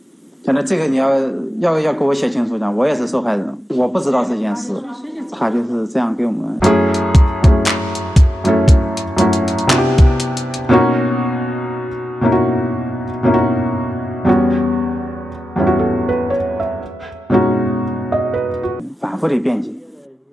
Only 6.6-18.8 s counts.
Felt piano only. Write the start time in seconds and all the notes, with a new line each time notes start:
6.62 F#2 A3 C#4 E4
6.66 G#4
7.42 F#2 A3 C#4 E4
7.47 G#4
8.44 F#2 A3 C#4 E4
8.48 A4
9.17 F#2 A3 C#4 E4
9.21 F#4
9.67 C3 B3 D4 E4
9.72 F#4
9.78 G4
10.69 B2 A#3 C#4 D#4
10.73 F#4
12.21 B2 A#3 C#4 D#4
12.26 E4
12.32 F#4
13.23 B2 A#3 C#4 D#4
13.27 E4
13.34 F#4
14.25 E2 G3 B3 C#4
14.29 F#4
15.56 E2 G3 B3 C#4
15.60 E4
15.67 F#4
15.79 A4
16.09 B4
16.30 C#5
16.60 E5
17.30 B2 G#3 C#4 D#4
17.34 F#4
18.12 D#5
18.34 B4
18.63 F#4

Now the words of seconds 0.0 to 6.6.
现在这个你要要要给我写清楚讲，我也是受害人，我不知道这件事，他就是这样给我们